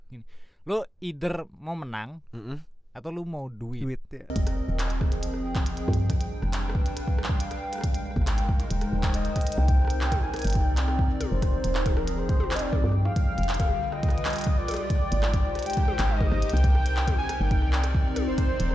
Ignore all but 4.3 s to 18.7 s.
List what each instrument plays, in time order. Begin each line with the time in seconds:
Already playing: analog synth pad C4 A#4 D#5
4.36 fm bass F1, analog synth pad F3, kick, closed hi-hat
4.47 cross-stick, closed hi-hat
4.68 fm bass D#1
4.79 cross-stick, clap, closed hi-hat
4.87 analog synth pad G#4, closed hi-hat
5.01 kick, cross-stick
5.12 analog synth pad G5, closed hi-hat
5.23 fm bass F1, closed hi-hat
5.34 cross-stick
5.55 kick, cross-stick, clap, closed hi-hat
5.66 closed hi-hat
5.77 closed hi-hat
5.88 fm bass G2, kick, cross-stick
5.93 closed hi-hat
6.10 analog synth pad G3, kick, cross-stick, closed hi-hat
6.20 analog synth pad D4, closed hi-hat
6.42 fm bass F1, cross-stick
6.53 analog synth pad B4, clap, closed hi-hat
6.70 cross-stick
6.75 kick
6.86 analog synth pad F5, closed hi-hat
6.97 cross-stick, closed hi-hat
7.08 kick
7.18 cross-stick
7.24 clap
7.29 kick
7.40 closed hi-hat
7.51 cross-stick, closed hi-hat
7.73 cross-stick, closed hi-hat
7.75 cross-stick
7.78 cross-stick
7.81 analog synth pad G#3, kick, cross-stick, closed hi-hat
7.94 closed hi-hat
8.05 analog synth pad D#4, cross-stick
8.11 cross-stick
8.16 fm bass G#1, kick, cross-stick
8.20 analog synth pad A#4, cross-stick
8.27 cross-stick, clap, closed hi-hat
8.38 closed hi-hat
8.49 kick
8.60 analog synth pad C5, cross-stick, closed hi-hat
8.71 fm bass D#1, closed hi-hat
8.81 cross-stick, closed hi-hat
8.92 fm bass D#1
9.03 kick, clap, closed hi-hat
9.14 soft synth lead D#5, cross-stick, closed hi-hat
9.25 closed hi-hat
9.36 kick, cross-stick, closed hi-hat
9.41 closed hi-hat
9.47 closed hi-hat
9.52 closed hi-hat
9.57 fm bass C2, analog synth pad C3, soft synth lead G5, cross-stick
9.68 kick, closed hi-hat
9.79 analog synth pad C4, cross-stick
9.82 cross-stick
9.85 cross-stick
9.87 cross-stick, closed hi-hat
10.01 clap
10.12 kick, cross-stick, closed hi-hat, high tom
10.21 analog synth pad D5, soft synth lead G#5
10.34 cross-stick, closed hi-hat
10.36 closed hi-hat
10.39 closed hi-hat
10.42 closed hi-hat
10.44 fm bass G1, soft synth lead G5, closed hi-hat
10.47 closed hi-hat
10.50 closed hi-hat
10.53 kick, closed hi-hat
10.55 closed hi-hat
10.61 cross-stick
10.66 fm bass C2
10.77 clap, closed hi-hat
10.88 cross-stick
10.99 kick
11.21 cross-stick, closed hi-hat, high tom
11.31 fm bass F1, analog synth pad F3, soft synth lead C5
11.42 kick, cross-stick, closed hi-hat
11.64 fm bass D#1, closed hi-hat
11.73 analog synth pad G#4, cross-stick, clap
11.86 kick, closed hi-hat, high tom
11.97 soft synth lead A#4, cross-stick
12.08 analog synth pad G5, closed hi-hat
12.18 fm bass F1, soft synth lead C5
12.29 kick, cross-stick, closed hi-hat
12.37 cross-stick, high tom
12.44 cross-stick
12.51 cross-stick, clap, closed hi-hat
12.54 soft synth lead D#5, closed hi-hat
12.56 closed hi-hat
12.59 soft synth lead D5, closed hi-hat
12.73 kick, high tom
12.84 fm bass G2, cross-stick
12.86 cross-stick
12.89 cross-stick
12.92 cross-stick
13.05 analog synth pad G3, soft synth lead F5, cross-stick
13.14 analog synth pad D3, kick, closed hi-hat
13.38 fm bass F1, closed hi-hat
13.43 closed hi-hat
13.49 clap, closed hi-hat
13.54 closed hi-hat
13.60 kick, cross-stick, closed hi-hat, high tom
13.62 high tom
13.65 high tom
13.68 analog synth pad F4, high tom
13.71 high tom
13.73 high tom
13.76 high tom
13.79 high tom
13.84 analog synth pad B4
13.92 soft synth lead D#5, cross-stick
14.03 kick, closed hi-hat
14.09 cross-stick, closed hi-hat
14.18 closed hi-hat
14.25 clap, closed hi-hat
14.28 closed hi-hat
14.30 closed hi-hat
14.33 closed hi-hat
14.36 closed hi-hat
14.39 closed hi-hat
14.41 closed hi-hat
14.44 kick, cross-stick, closed hi-hat
14.58 soft synth lead D5
14.68 closed hi-hat, high tom
14.71 cross-stick, closed hi-hat, high tom
14.76 soft synth lead D5, closed hi-hat, high tom
14.79 analog synth pad G#3, high tom
14.83 high tom
14.87 kick, closed hi-hat, high tom
14.96 cross-stick
15.11 fm bass G#1, analog synth pad D#4, closed hi-hat
15.17 analog synth pad G4
15.23 analog synth pad C5, cross-stick, clap
15.34 kick, closed hi-hat
15.55 analog synth pad A#4, cross-stick, closed hi-hat
15.59 closed hi-hat
15.63 soft synth lead G5, closed hi-hat
15.66 closed hi-hat
15.70 closed hi-hat
15.73 kick, cross-stick, closed hi-hat
15.77 cross-stick, closed hi-hat
15.83 cross-stick
15.85 cross-stick
15.88 cross-stick, high tom
15.91 cross-stick
15.93 cross-stick
15.96 fm bass G#1, cross-stick, clap, closed hi-hat
16.10 soft synth lead D#5, cross-stick
16.21 kick, high tom
16.31 fm bass G#1, cross-stick
16.42 closed hi-hat
16.50 fm bass C2, analog synth pad C3, soft synth lead G5, cross-stick, closed hi-hat
16.57 closed hi-hat
16.64 kick, closed hi-hat
16.75 cross-stick
16.86 closed hi-hat
16.96 analog synth pad C4, clap
17.08 kick, closed hi-hat, high tom
17.18 soft synth lead G#5
17.29 analog synth pad D5, cross-stick, closed hi-hat
17.40 fm bass G1, soft synth lead G5
17.51 kick, closed hi-hat
17.62 fm bass C2, cross-stick
17.73 clap
17.84 cross-stick, closed hi-hat
17.95 kick
18.16 cross-stick, closed hi-hat, high tom
18.27 fm bass F1, analog synth pad F3, soft synth lead C5
18.38 kick, cross-stick, closed hi-hat
18.60 fm bass D#1, closed hi-hat
18.71 cross-stick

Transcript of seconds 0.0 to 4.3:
Gini, lu either mau menang Mm-mm. atau lu mau duit, Duit ya.